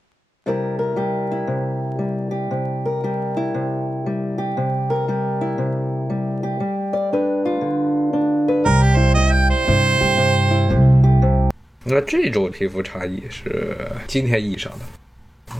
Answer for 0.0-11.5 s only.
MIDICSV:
0, 0, Header, 1, 4, 480
1, 0, Start_track
1, 0, Tempo, 511945
1, 432, Time_signature, 4, 2, 24, 8
1, 10788, End_track
2, 0, Start_track
2, 0, Title_t, "Harmonica"
2, 0, Program_c, 0, 22
2, 8113, Note_on_c, 0, 70, 85
2, 8274, Note_on_c, 0, 67, 73
2, 8288, Note_off_c, 0, 70, 0
2, 8415, Note_on_c, 0, 72, 81
2, 8429, Note_off_c, 0, 67, 0
2, 8569, Note_off_c, 0, 72, 0
2, 8574, Note_on_c, 0, 75, 77
2, 8735, Note_on_c, 0, 79, 70
2, 8749, Note_off_c, 0, 75, 0
2, 8899, Note_off_c, 0, 79, 0
2, 8908, Note_on_c, 0, 72, 99
2, 10312, Note_off_c, 0, 72, 0
2, 10788, End_track
3, 0, Start_track
3, 0, Title_t, "Steel-string acoustic guitar"
3, 0, Program_c, 1, 25
3, 432, Note_on_c, 1, 48, 53
3, 436, Note_on_c, 1, 55, 46
3, 445, Note_on_c, 1, 64, 44
3, 450, Note_on_c, 1, 70, 50
3, 458, Note_on_c, 1, 67, 43
3, 735, Note_off_c, 1, 70, 0
3, 739, Note_on_c, 1, 70, 52
3, 898, Note_off_c, 1, 55, 0
3, 902, Note_on_c, 1, 55, 49
3, 906, Note_off_c, 1, 67, 0
3, 910, Note_on_c, 1, 67, 46
3, 1229, Note_off_c, 1, 64, 0
3, 1232, Note_on_c, 1, 64, 50
3, 1378, Note_off_c, 1, 48, 0
3, 1382, Note_on_c, 1, 48, 54
3, 1859, Note_off_c, 1, 55, 0
3, 1863, Note_on_c, 1, 55, 53
3, 2162, Note_off_c, 1, 67, 0
3, 2165, Note_on_c, 1, 67, 52
3, 2347, Note_off_c, 1, 48, 0
3, 2351, Note_on_c, 1, 48, 57
3, 2379, Note_off_c, 1, 70, 0
3, 2676, Note_on_c, 1, 70, 51
3, 2704, Note_off_c, 1, 64, 0
3, 2843, Note_off_c, 1, 55, 0
3, 2846, Note_on_c, 1, 55, 47
3, 2848, Note_off_c, 1, 67, 0
3, 2852, Note_on_c, 1, 67, 48
3, 3157, Note_on_c, 1, 64, 53
3, 3319, Note_off_c, 1, 48, 0
3, 3323, Note_on_c, 1, 48, 59
3, 3805, Note_off_c, 1, 55, 0
3, 3809, Note_on_c, 1, 55, 55
3, 4104, Note_off_c, 1, 67, 0
3, 4108, Note_on_c, 1, 67, 54
3, 4257, Note_off_c, 1, 48, 0
3, 4260, Note_off_c, 1, 70, 0
3, 4261, Note_off_c, 1, 64, 0
3, 4285, Note_on_c, 1, 48, 61
3, 4594, Note_on_c, 1, 70, 55
3, 4761, Note_off_c, 1, 55, 0
3, 4765, Note_on_c, 1, 55, 55
3, 4767, Note_off_c, 1, 67, 0
3, 4771, Note_on_c, 1, 67, 50
3, 5075, Note_on_c, 1, 64, 53
3, 5220, Note_off_c, 1, 48, 0
3, 5231, Note_on_c, 1, 48, 57
3, 5712, Note_off_c, 1, 55, 0
3, 5716, Note_on_c, 1, 55, 57
3, 6026, Note_off_c, 1, 67, 0
3, 6030, Note_on_c, 1, 67, 56
3, 6172, Note_off_c, 1, 48, 0
3, 6180, Note_off_c, 1, 64, 0
3, 6180, Note_off_c, 1, 70, 0
3, 6186, Note_off_c, 1, 55, 0
3, 6190, Note_on_c, 1, 55, 55
3, 6499, Note_on_c, 1, 74, 56
3, 6672, Note_off_c, 1, 74, 0
3, 6680, Note_on_c, 1, 62, 51
3, 6687, Note_on_c, 1, 71, 57
3, 6985, Note_off_c, 1, 67, 0
3, 6989, Note_on_c, 1, 65, 56
3, 7136, Note_on_c, 1, 50, 56
3, 7612, Note_off_c, 1, 62, 0
3, 7623, Note_on_c, 1, 62, 57
3, 7942, Note_off_c, 1, 71, 0
3, 7953, Note_on_c, 1, 71, 61
3, 8087, Note_off_c, 1, 62, 0
3, 8096, Note_off_c, 1, 65, 0
3, 8098, Note_off_c, 1, 71, 0
3, 8104, Note_off_c, 1, 50, 0
3, 8111, Note_on_c, 1, 48, 60
3, 8118, Note_on_c, 1, 67, 46
3, 8407, Note_on_c, 1, 64, 56
3, 8593, Note_off_c, 1, 48, 0
3, 8597, Note_on_c, 1, 48, 66
3, 9066, Note_off_c, 1, 48, 0
3, 9070, Note_on_c, 1, 48, 68
3, 9074, Note_off_c, 1, 64, 0
3, 9078, Note_on_c, 1, 64, 57
3, 9378, Note_off_c, 1, 67, 0
3, 9382, Note_on_c, 1, 67, 57
3, 9534, Note_off_c, 1, 48, 0
3, 9538, Note_on_c, 1, 48, 68
3, 9848, Note_off_c, 1, 64, 0
3, 9852, Note_on_c, 1, 64, 55
3, 10028, Note_off_c, 1, 48, 0
3, 10030, Note_off_c, 1, 55, 0
3, 10032, Note_on_c, 1, 48, 59
3, 10039, Note_off_c, 1, 67, 0
3, 10043, Note_on_c, 1, 67, 55
3, 10344, Note_off_c, 1, 67, 0
3, 10347, Note_on_c, 1, 67, 57
3, 10516, Note_off_c, 1, 48, 0
3, 10520, Note_on_c, 1, 48, 69
3, 10788, Note_off_c, 1, 48, 0
3, 10788, Note_off_c, 1, 64, 0
3, 10788, Note_off_c, 1, 67, 0
3, 10788, End_track
4, 0, Start_track
4, 0, Title_t, "Upright bass"
4, 0, Program_c, 2, 32
4, 8118, Note_on_c, 2, 36, 92
4, 8914, Note_off_c, 2, 36, 0
4, 9075, Note_on_c, 2, 43, 90
4, 9330, Note_off_c, 2, 43, 0
4, 9385, Note_on_c, 2, 43, 79
4, 10035, Note_on_c, 2, 36, 93
4, 10049, Note_off_c, 2, 43, 0
4, 10788, Note_off_c, 2, 36, 0
4, 10788, End_track
0, 0, End_of_file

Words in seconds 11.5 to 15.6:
那这种贫富差异是今天意义上的。